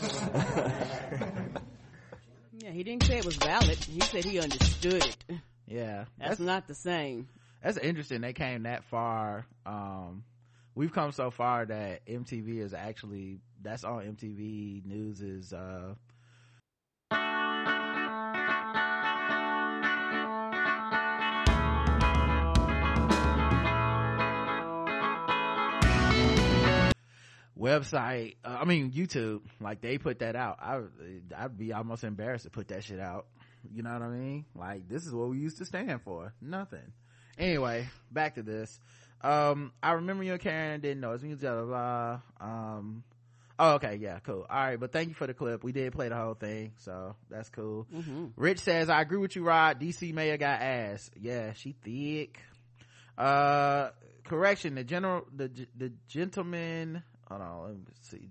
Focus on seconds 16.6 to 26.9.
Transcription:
17.11 clean electric guitar A3 D4 F#4
17.66 clean electric guitar A3 D4 F#4
17.80 clean electric guitar D4 F#4
17.93 clean electric guitar A3 D4 F#4
18.08 muted clean electric guitar stroke
18.34 clean electric guitar D4 F#4
18.48 clean electric guitar A3 D4 F#4
18.62 muted clean electric guitar stroke
18.74 clean electric guitar A3 D4 F#4
19.02 clean electric guitar A3 D4 F#4
19.15 clean electric guitar D4 F#4
19.29 clean electric guitar A3 D4 F#4
19.83 clean electric guitar A3 D4 F#4
19.97 clean electric guitar D4 F#4
20.11 clean electric guitar A3 D4 F#4
20.25 muted clean electric guitar stroke
20.52 clean electric guitar D4 F#4
20.65 clean electric guitar A3 D4 F#4
20.79 muted clean electric guitar stroke
20.91 clean electric guitar A3 D4 F#4
21.19 clean electric guitar A3 D4 F#4
21.32 clean electric guitar D4 F#4
21.46 clean electric guitar E3 A3 C#4 G#4, kick, floor tom
21.87 floor tom
22.00 clean electric guitar E3 A3 C#4 G#4, kick
22.14 clean electric guitar A3 C#4 G#4, floor tom
22.27 clean electric guitar E3 A3 C#4 G#4
22.42 muted clean electric guitar stroke
22.55 kick, floor tom
22.69 clean electric guitar A3 C#4 G#4
22.82 clean electric guitar E3 A3 C#4 G#4
22.96 muted clean electric guitar stroke, floor tom
23.09 clean electric guitar E3 A3 C#4 G#4, snare
23.24 floor tom
23.36 clean electric guitar E3 A3 C#4 G#4
23.50 clean electric guitar A3 C#4 G#4, mid tom
23.64 clean electric guitar E3 A3 C#4 G#4
24.18 clean electric guitar E3 A3 C#4 G#4
24.31 clean electric guitar A3 C#4 G#4
24.46 clean electric guitar E3 A3 C#4 G#4
24.61 muted clean electric guitar stroke
24.87 clean electric guitar A3 C#4 G#4
25.00 clean electric guitar E3 A3 C#4 G#4
25.15 muted clean electric guitar stroke
25.28 clean electric guitar E3 A3 C#4 G#4
25.55 clean electric guitar E3 A3 C#4 G#4
25.69 clean electric guitar A3 C#4 G#4
25.82 fingered electric bass B1, distorted electric guitar B2, clean electric guitar A3 D4 F#4, kick, floor tom, crash
26.10 fingered electric bass B2, clean electric guitar A3 D4, lead electric guitar A4
26.24 floor tom
26.37 fingered electric bass B1, distorted electric guitar F#3, clean electric guitar A3 D4, lead electric guitar B4, kick, snare
26.51 floor tom, mid tom
26.64 fingered electric bass B2, clean electric guitar A3 D4 F#4
26.68 lead electric guitar C#5
26.78 fingered electric bass B1, mid tom

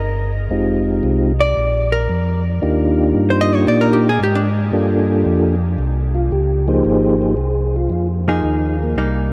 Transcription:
Already playing: tonewheel organ G1, hollow-body jazz guitar A#4
0.50 tonewheel organ F1 G#3 C4 D#4 F4 G4
1.03 tonewheel organ C2
1.41 hollow-body jazz guitar D5
1.57 tonewheel organ A#1
1.92 hollow-body jazz guitar A#4
2.09 tonewheel organ F2
2.62 tonewheel organ D#2 A#3 D4 D#4 F4 G4
3.15 tonewheel organ G2
3.30 hollow-body jazz guitar C5
3.41 hollow-body jazz guitar D#5
3.55 hollow-body jazz guitar C#5
3.67 tonewheel organ A#2, hollow-body jazz guitar D5
3.81 hollow-body jazz guitar A#4
3.93 hollow-body jazz guitar G4
4.09 hollow-body jazz guitar G#4
4.20 tonewheel organ G#2, hollow-body jazz guitar G4
4.35 hollow-body jazz guitar D4
4.73 tonewheel organ G2 A#3 D4 F4 G4 A4
5.25 tonewheel organ F2
5.78 tonewheel organ C2
6.15 tonewheel organ F4
6.31 tonewheel organ C#2 G4
6.67 tonewheel organ F3 A#3 D#4 G4 G#4 C5
6.85 tonewheel organ G#1 G#4
7.22 tonewheel organ G#4
7.37 tonewheel organ C2
7.76 tonewheel organ F4
7.90 tonewheel organ F2 F4
8.28 hollow-body jazz guitar F3 A#3 D#4 G#4, tonewheel organ D#4
8.43 tonewheel organ D#2
8.83 tonewheel organ A#3
8.96 tonewheel organ C2, hollow-body jazz guitar G3 A#3 D#4

